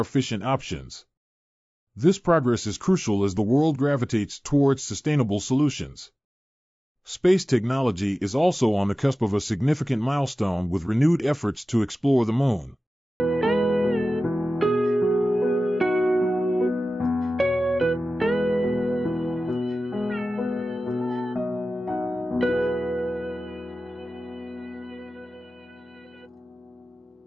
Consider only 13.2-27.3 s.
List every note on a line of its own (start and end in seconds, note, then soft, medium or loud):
13.20 14.59 E2 soft
13.20 13.82 B2 soft
13.20 14.22 E3 soft
13.20 13.41 B4 medium
13.43 14.59 G#3 soft
13.43 13.98 B4 medium
13.84 14.60 B2 soft
13.98 14.19 A4 medium
14.24 14.62 E3 soft
14.62 16.96 B2 soft
14.62 15.81 G#4 medium
15.02 16.20 F#3 soft
15.42 16.59 B3 soft
15.80 16.96 D#4 soft
15.80 16.66 F#4 medium
16.21 16.98 F#3 soft
16.60 16.99 B3 soft
17.00 19.43 E2 soft
17.40 18.61 B2 soft
17.40 17.77 C#5 medium
17.81 19.03 E3 soft
17.81 17.92 B4 medium
18.21 19.44 G#3 soft
18.21 20.20 B4 medium
18.63 19.45 B2 soft
19.05 19.46 E3 soft
19.47 20.82 B2 soft
19.92 20.83 G#3 soft
20.20 21.32 A4 medium
20.38 20.84 B3 soft
20.86 22.33 B2 soft
21.35 22.38 F#3 soft
21.35 21.84 D#5 soft
21.87 22.40 D#4 soft
21.87 22.38 F#5 soft
22.31 26.12 E2 soft
22.35 26.16 B2 soft
22.39 26.21 F#3 soft
22.39 26.24 B4 soft
22.44 26.25 B3 soft
22.49 26.30 E4 soft
22.53 26.34 G#4 soft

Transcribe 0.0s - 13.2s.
efficient options. This progress is crucial as the world gravitates towards sustainable solutions. Space technology is also on the cusp of a significant milestone with renewed efforts to explore the moon.